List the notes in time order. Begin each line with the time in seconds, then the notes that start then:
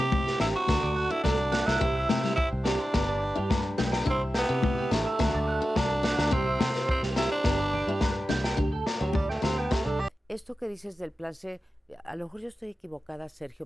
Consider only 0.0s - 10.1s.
Already playing: C4 E4 G4
0.00 C3 C4
0.12 kick, high conga
0.26 G4, snare
0.39 A1 D4 E4 G4, snare, low agogo
0.53 F#4 C5
0.67 D2 C4 D4 F#4 A4, kick, snare, high conga, low agogo
0.82 D2 D5
0.96 F#5, muted conga
1.10 E4 F#4, muted steel-string acoustic guitar stroke
1.23 C2 D4 A4, kick, snare, high conga, low agogo
1.52 C4 F#5, snare, muted conga
1.66 C2 E4 F#5, snare, low agogo
1.81 C2 C4 E4 G4 C5, kick, muted conga
1.95 E5
2.09 C3 G5, snare, muted conga, high conga, low agogo
2.23 G3 G4, snare
2.36 E4 C5, kick
2.52 C2, muted clean electric guitar stroke
2.64 C4 D4 G4, snare, low agogo
2.80 C5
2.94 G1 B3 D4 G4 B4, kick, snare, low agogo
3.08 D5
3.22 muted clean electric guitar stroke, muted conga
3.35 G2 E4 G4
3.50 B4, kick, snare, high conga, low agogo
3.78 B1 D4 G5, snare, muted conga, high conga
3.92 G5, snare, low agogo
4.06 C2 D4 E4 G4 E5, kick, muted conga
4.10 C4
4.34 G5, snare, muted conga, low agogo
4.38 B3
4.49 C3 C4 G4
4.63 G4, kick, high conga
4.78 G4
4.91 A1 A3 D4 G4, snare, low agogo
5.06 E5
5.19 D2 C4 D4 F#4 A4, kick, snare, high conga, low agogo
5.34 D2 D5
5.48 F#5, muted conga
5.62 F#4, muted steel-string acoustic guitar stroke
5.76 C2 D4 A4, kick, snare, high conga, low agogo
6.03 C4 F#5, snare
6.18 D2 F#5, snare, low agogo
6.31 C2 C4 E4 G4 C5, kick, muted conga
6.47 E5
6.60 C3 G5, snare, muted conga, high conga, low conga, low agogo
6.75 B3, snare
6.88 C4 C5, kick
7.03 C2 G4, snare
7.16 C4 E4 G4, snare, low agogo
7.31 D4 C5
7.44 G1 B3 D4 G4 B4, kick, snare, low agogo
7.59 D5
7.74 G5, muted conga, low conga
7.87 G2 E4 G4
8.01 B4, kick, snare, high conga, low agogo
8.29 C2 D4 G5, snare, muted conga, high conga
8.44 G5, snare, low agogo
8.57 D2 D4 G4, kick, muted conga
8.72 A4
8.86 D5, snare, muted conga, low agogo
9.00 D2 F#3 C4 G4
9.13 G3 D5, kick, high conga
9.29 A3 G5, snare
9.42 D2 C4 G4, muted steel-string acoustic guitar stroke, snare, high conga, low agogo
9.58 B3 G5
9.70 A3 C4 G4, kick, snare, muted conga, low agogo
9.85 C2 D4 A4
9.99 G4 D5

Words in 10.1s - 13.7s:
esto que dices del plan C, a lo mejor yo estoy equivocada, Sergio.